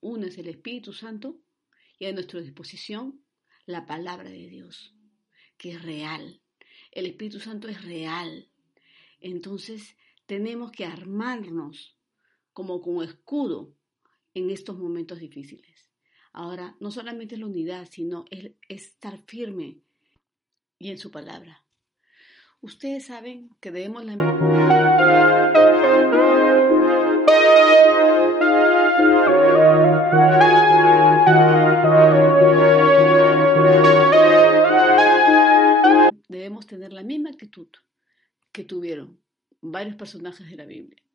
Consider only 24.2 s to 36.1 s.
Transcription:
24.40 24.86 D#3 medium
24.40 24.87 C#4 medium
24.40 24.87 F4 medium
24.40 24.87 F#4 medium
24.40 24.87 A#4 loud
24.70 24.96 F#5 loud
24.98 25.44 D#4 medium
24.98 25.44 F4 medium
24.98 25.44 G#4 medium
24.98 25.44 C5 loud
24.98 25.51 F5 loud
25.54 26.01 D#4 medium
25.54 26.01 F4 medium
25.54 26.02 G#4 medium
25.54 26.02 C5 loud
25.54 25.67 D#5 loud
25.83 26.10 C5 medium
26.12 26.58 D#4 medium
26.12 26.58 F4 medium
26.12 26.58 G#4 medium
26.12 26.94 C5 medium
26.12 26.59 D#5 medium
26.69 27.15 D#4 medium
26.69 27.15 F4 medium
26.69 27.16 G#4 medium
26.69 27.16 C5 medium
27.26 27.72 D#4 medium
27.26 27.72 F4 medium
27.26 27.73 G#4 medium
27.26 27.73 A#4 medium
27.26 27.54 D#5 loud
27.55 28.09 D#5 loud
27.83 28.29 D#4 medium
27.83 28.30 F4 medium
27.83 28.30 G#4 medium
27.83 28.30 C5 medium
28.40 28.87 D#4 medium
28.40 28.87 F4 medium
28.40 28.87 G#4 medium
28.40 28.87 D#5 medium
28.40 29.28 F5 loud
28.98 29.27 D#4 medium
28.98 29.25 F4 medium
28.98 29.27 G#4 medium
28.98 29.27 C5 medium
29.26 29.96 D#3 medium
29.26 29.97 F4 medium
29.26 29.97 F#4 medium
29.26 29.97 A#4 medium
29.26 29.56 C#5 medium
29.26 29.97 C#5 medium
29.55 29.85 D#5 loud
29.84 30.14 F5 loud
30.12 30.58 D#3 medium
30.12 30.58 F4 medium
30.12 30.58 F#4 medium
30.12 30.58 A#4 medium
30.12 30.58 C#5 loud
30.12 30.40 F#5 loud
30.40 31.23 G#5 loud
30.69 31.15 D#3 medium
30.69 31.15 F4 medium
30.69 31.15 F#4 medium
30.69 31.16 A#4 medium
30.69 31.16 C#5 medium
31.26 31.73 D#3 medium
31.26 31.72 F4 medium
31.26 31.73 F#4 medium
31.26 31.73 A#4 medium
31.26 31.73 D#5 medium
31.26 31.56 F#5 loud
31.55 31.85 F5 medium
31.83 32.29 D#3 medium
31.83 32.30 F4 medium
31.83 32.30 F#4 medium
31.83 32.30 A#4 medium
31.83 32.30 C#5 loud
31.83 32.14 D#5 loud
32.12 33.83 C#5 loud
32.40 32.87 D#3 medium
32.40 32.87 F4 medium
32.40 32.87 F#4 medium
32.40 32.87 A#4 medium
32.40 32.87 C#5 loud
32.98 33.44 D#3 loud
32.98 33.44 F4 medium
32.98 33.44 F#4 medium
32.98 33.44 A#4 medium
32.98 33.44 C#5 loud
33.55 34.01 D#3 loud
33.55 34.01 F4 medium
33.55 34.01 F#4 medium
33.55 34.01 A#4 loud
33.55 34.01 C#5 loud
33.84 34.10 C#5 medium
34.12 34.58 D#4 medium
34.12 34.58 F4 medium
34.12 34.58 G#4 medium
34.12 34.58 C5 medium
34.12 34.65 D#5 loud
34.64 34.70 F5 medium
34.69 35.15 D#4 medium
34.69 35.15 F4 medium
34.69 35.16 G#4 medium
34.69 35.16 C5 loud
34.69 34.97 F#5 loud
34.98 35.80 G#5 loud
35.27 35.73 D#4 medium
35.27 35.73 F4 medium
35.27 35.73 G#4 medium
35.27 35.73 D#5 medium
35.83 36.10 D#4 medium
35.83 36.10 F4 medium
35.83 36.10 G#4 medium
35.83 36.10 C5 loud
35.83 36.10 G#5 loud

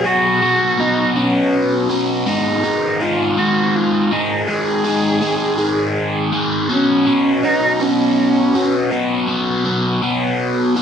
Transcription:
0.04 0.41 B2 medium
0.04 0.41 F#3 medium
0.04 0.42 B3 loud
0.04 0.81 F#4 loud
0.42 0.78 B2 loud
0.42 0.78 F#3 loud
0.42 0.79 B3 loud
0.78 1.16 B2 medium
0.78 1.15 F#3 loud
0.78 1.17 B3 loud
0.78 1.17 D#4 loud
1.16 1.89 B2 medium
1.16 1.89 F#3 loud
1.16 1.90 B3 loud
1.16 1.99 C#4 loud
1.89 2.26 B2 medium
1.89 2.24 F#3 loud
1.89 5.40 B3 medium
2.26 2.62 G#2 medium
2.26 2.63 D#3 medium
2.26 2.64 G#3 loud
2.26 3.02 D#4 loud
2.63 2.99 G#2 medium
2.63 3.00 D#3 loud
2.63 3.01 G#3 loud
3.00 3.36 G#2 medium
3.00 3.37 D#3 medium
3.00 3.37 G#3 loud
3.00 3.40 F4 loud
3.37 4.10 G#2 loud
3.37 4.11 D#3 medium
3.37 4.12 G#3 loud
3.37 3.77 F#4 loud
3.75 4.13 F4 medium
4.11 4.46 G#2 medium
4.11 4.48 D#3 loud
4.11 4.48 G#3 loud
4.11 4.48 D#4 medium
4.48 4.84 G#2 medium
4.48 4.84 D#3 loud
4.48 4.84 G#3 loud
4.48 6.29 G#4 loud
4.85 5.20 G#2 medium
4.85 5.21 D#3 loud
4.85 5.21 G#3 loud
5.21 5.56 G#2 medium
5.21 5.57 D#3 loud
5.21 5.58 G#3 loud
5.58 6.31 G#2 loud
5.58 6.31 D#3 loud
5.58 6.32 G#3 loud
6.32 6.67 G#2 medium
6.32 6.67 D#3 medium
6.32 6.67 G#3 loud
6.69 7.06 B2 loud
6.69 7.07 F#3 loud
6.69 7.07 B3 loud
6.69 7.45 C#4 loud
7.06 7.43 B2 medium
7.06 7.43 F#3 loud
7.06 7.44 B3 loud
7.43 7.79 B2 medium
7.43 7.80 F#3 loud
7.43 7.80 B3 loud
7.43 7.83 D#4 loud
7.80 8.53 B2 loud
7.80 8.54 F#3 loud
7.80 8.54 B3 loud
7.80 8.92 C#4 loud
8.54 8.90 B2 medium
8.54 8.90 F#3 medium
8.54 8.91 B3 loud
8.91 9.26 B2 loud
8.91 9.27 F#3 loud
8.91 10.39 B3 loud
8.91 9.28 B3 loud
9.28 9.64 B2 loud
9.28 9.64 F#3 loud
9.28 9.65 B3 loud
9.65 10.01 B2 medium
9.65 10.01 F#3 medium
9.65 10.02 B3 loud
10.02 10.75 B2 loud
10.02 10.76 F#3 loud
10.02 10.76 B3 loud
10.76 10.81 B2 medium
10.76 10.81 F#3 medium
10.76 10.81 B3 medium

